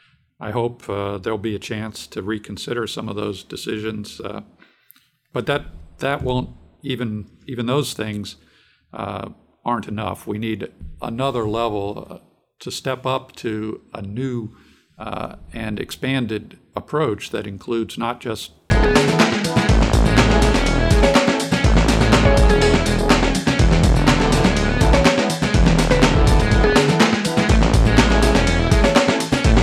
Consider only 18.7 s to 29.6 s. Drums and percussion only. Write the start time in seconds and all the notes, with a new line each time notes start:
18.71 kick, ride, tambourine
18.84 muted conga
18.96 snare, ride, tambourine
19.08 snare, tambourine, muted conga
19.20 snare, clap, ride, tambourine
19.32 snare
19.44 ride, tambourine, muted conga
19.56 snare, tambourine, high conga, low conga
19.69 kick, ride, tambourine, muted conga
19.81 snare, high conga
19.93 kick, ride, tambourine
20.05 tambourine, muted conga
20.18 snare, clap, ride, tambourine, low conga
20.30 snare, muted conga
20.42 snare, ride, tambourine, low conga
20.54 snare, tambourine, high conga
20.66 ride, tambourine, muted conga
20.91 kick, ride, tambourine, muted conga
21.03 snare, tambourine
21.15 snare, clap, ride, tambourine
21.27 snare, muted conga
21.40 ride, tambourine
21.51 snare, tambourine, muted conga, high conga, low conga
21.64 kick, ride, tambourine
21.76 snare, high conga
21.88 snare, ride, tambourine, muted conga
22.01 snare, tambourine
22.12 snare, clap, ride, tambourine, muted conga, low conga
22.25 kick
22.37 kick, ride, tambourine, low conga
22.49 ride, tambourine, muted conga, high conga
22.62 open hi-hat, tambourine
22.74 snare, muted conga
22.86 ride, tambourine
22.99 tambourine
23.10 snare, clap, ride, tambourine, muted conga
23.23 snare
23.35 ride, tambourine, muted conga
23.47 snare, tambourine, high conga, low conga
23.59 kick, ride, tambourine, muted conga
23.71 snare, high conga
23.83 kick, ride, tambourine, muted conga
23.96 tambourine
24.08 snare, clap, ride, tambourine, low conga
24.20 snare, muted conga
24.32 snare, ride, tambourine, low conga
24.44 snare, tambourine, muted conga, high conga
24.57 ride, tambourine
24.80 kick, ride, tambourine, muted conga
24.93 snare, tambourine
25.05 snare, clap, ride, tambourine, muted conga
25.18 snare
25.30 ride, tambourine
25.42 snare, tambourine, muted conga, high conga, low conga
25.54 kick, ride, tambourine
25.66 snare, muted conga, high conga
25.79 snare, ride, tambourine
25.91 snare, tambourine
26.03 snare, clap, ride, tambourine, muted conga, low conga
26.15 kick
26.27 kick, ride, tambourine, muted conga, low conga
26.39 ride, tambourine, high conga
26.51 kick, ride, tambourine
26.63 muted conga
26.76 snare, ride, tambourine
26.88 snare, tambourine, muted conga
27.00 snare, clap, ride, tambourine
27.13 snare
27.25 ride, tambourine, muted conga
27.37 snare, tambourine, high conga, low conga
27.49 kick, ride, tambourine, muted conga
27.61 snare, high conga
27.74 kick, ride, tambourine
27.85 tambourine, muted conga
27.98 snare, clap, ride, tambourine, low conga
28.10 snare, muted conga
28.23 snare, ride, tambourine, low conga
28.35 snare, tambourine, high conga
28.47 ride, tambourine, muted conga
28.71 kick, ride, tambourine, muted conga
28.84 snare, tambourine
28.96 snare, clap, ride, tambourine
29.08 snare, muted conga
29.20 ride, tambourine
29.32 snare, tambourine, muted conga, high conga, low conga
29.44 kick, ride, tambourine
29.57 snare, high conga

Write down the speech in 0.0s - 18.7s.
I hope uh, there'll be a chance to reconsider some of those decisions, uh, but that that won't even even those things uh, aren't enough. We need another level to step up to a new uh, and expanded approach that includes not just